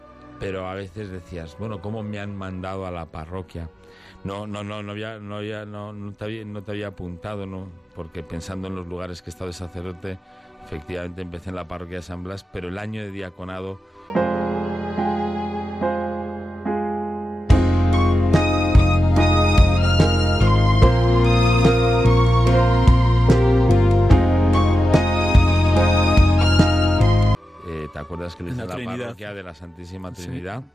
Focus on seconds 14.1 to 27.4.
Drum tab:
CC |----------------|x---------------|----------------|----------------|
RD |----------------|--x-x-x-x-x-x-x-|x-x-x-xxx-x-x-xx|x-x-x-xxx-x-x-xx|
SD |----------------|----o-------o---|----o-------o---|----o-------o---|
BD |----------------|o-----o---o-----|o---------o-----|o-----o---o-----|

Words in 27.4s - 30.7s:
eh, ¿te acuerdas que le hice la, la parroquia de la Santísima Trinidad?